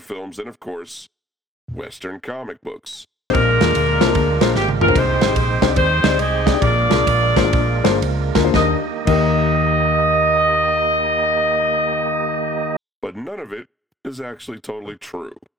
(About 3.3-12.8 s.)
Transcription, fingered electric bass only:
X:1
M:4/4
L:1/8
Q:"Swing" 1/4=126
K:Eb
V:1 name="Fingered electric bass" clef=bass
B,,, E,, D,, C,, D,, B,,, A,,,2 | C,, A,,, B,,, C,, E,, D,, C,,2 | B,,, C,, B,,, A,,, B,,, G,,, _D,, =D,, | E,, z E,,6- |
E,,8 |]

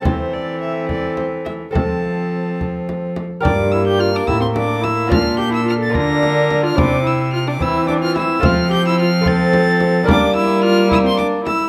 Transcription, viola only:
X:1
M:6/8
L:1/16
Q:3/8=72
K:Gdor
V:1 name="Viola"
A12 | A8- A2 z2 | D2 E G F D E C D2 E2 | F2 G E F A B4- B F |
D2 E2 F D E2 D F E2 | F2 G E F2 A6 | D2 E2 F2 E C D2 E2 |]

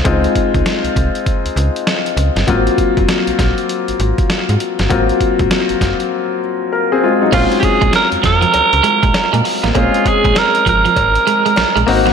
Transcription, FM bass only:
X:1
M:4/4
L:1/16
Q:"Swing 16ths" 1/4=99
K:Bbm
V:1 name="FM bass" clef=bass
D,,2 z D,, z C,, C,, z2 D,, D,, z3 D,, =G,,, | A,,,2 z G,,, z B,,, B,,, z2 A,,, A,,, z2 A,, z =G,,, | A,,,2 z A,,, z G,,, G,,, z8 z | B,,, z2 B,,, z F,, F,,2 D,, D,, z B,,, z B,, z =A,,, |
B,,, z2 B,,, z2 A,,,2 A,,,2 z2 B,,, B,,, A,,,2 |]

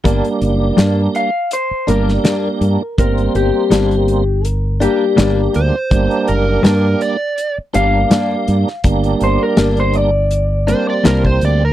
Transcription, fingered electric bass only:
X:1
M:4/4
L:1/16
Q:"Swing 16ths" 1/4=82
K:Gm
V:1 name="Fingered electric bass" clef=bass
G,,, z ^F,,,2 G,,2 z4 G,,,2 z2 G,, z | G,,,2 G,,, z G,,,8 G,,,2 D,, z | G,,, z ^F,,,2 G,,2 z4 G,,,2 z2 G,, z | G,,,2 G,,, z G,,,8 C,,2 D,,2 |]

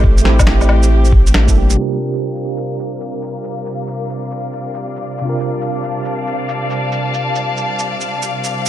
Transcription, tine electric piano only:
X:1
M:4/4
L:1/16
Q:"Swing 16ths" 1/4=138
K:Cmix
V:1 name="Tine electric piano"
[A,CEG]2 [A,CEG]8 z3 [A,CEA] [G,B,DG]2 | [C,DFGB]16- | [C,DFGB]16 | [C,DFGB]16- |
[C,DFGB]16 |]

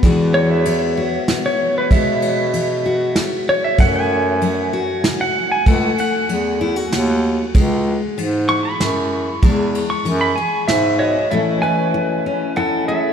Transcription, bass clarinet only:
X:1
M:3/4
L:1/8
Q:1/4=96
K:E
V:1 name="Bass clarinet" clef=bass
E,,4- E,, z | B,,6 | F,,6 | C,, z E,,2 D,,2 |
C,,2 G,,2 F,,2 | E,,2 F,, z G,,2 | z6 |]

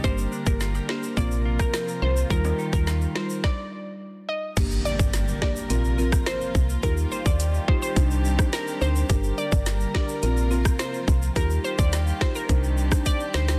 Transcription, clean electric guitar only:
X:1
M:4/4
L:1/16
Q:1/4=106
K:Gm
V:1 name="Clean electric guitar"
[G,B]2 D2 F G B2 B,2 F2 C2 F2 | [E,B]2 E2 F2 B2 z8 | z16 | z16 |
z16 | z16 |]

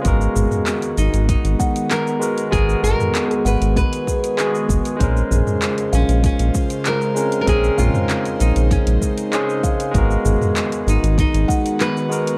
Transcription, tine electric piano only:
X:1
M:4/4
L:1/8
Q:1/4=97
K:Abdor
V:1 name="Tine electric piano"
[A,CGB]6- [A,CGB] [A,CGB] | [A,CGB] z4 z [A,CGA]2 | [A,DB=c]6- [A,DBc] [A,=CDB] | [A,=CDB] z4 z [A,DA=c]2 |
[A,CGB]6- [A,CGB] [A,CGB] |]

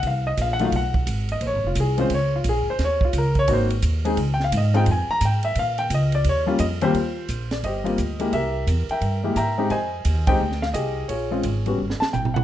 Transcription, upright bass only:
X:1
M:4/4
L:1/8
Q:"Swing" 1/4=174
K:Bbdor
V:1 name="Upright bass" clef=bass
C,,2 B,,,2 =B,,,2 A,,,2 | (3B,,, A,,, F,,, C,,2 D,,2 B,,, z | E,,2 D,,2 A,,,2 E,,2 | D,,2 A,,2 F,, z A,,2 |
B,,2 D,,2 E,,2 F,,2 | [K:Eb] E,,2 B,,,2 G,,,2 D,,2 | C,,2 =E,, z G,,2 A,,2 | F,,2 E,,2 D,,2 C,,2 |
B,,,2 A,,,2 G,,, z =A,,,2 |]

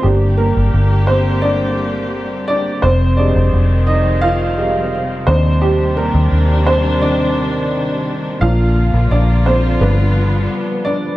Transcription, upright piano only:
X:1
M:4/4
L:1/8
Q:1/4=86
K:Cm
V:1 name="Upright piano"
G [B,B]2 [Cc] [Dd]3 [Dd] | [Cc] [Dd]2 [Ee] [Ff]3 c | [G,G] [B,B]2 [Cc] d4 | [Ff]2 [Dd] [Cc] =B3 [Dd] |]
V:2 name="Upright piano"
[G,B,D]8 | z [G,A,E] z3 [G,A,E] z [E,CD]- | [E,CD]4 [E,CD] z3 | [F,B,D]4 [F,=B,D]3 z |]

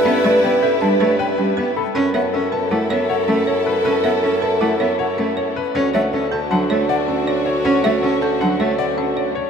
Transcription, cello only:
X:1
M:5/4
L:1/8
Q:1/4=158
K:F#phr
V:1 name="Cello"
B, A, B, z G, A, z G, B, z | C B, C z A, B, z A, z2 | C B, C z A, B, z A, z2 | C A, C z F, A, z4 |
C A, C z F, A, z4 |]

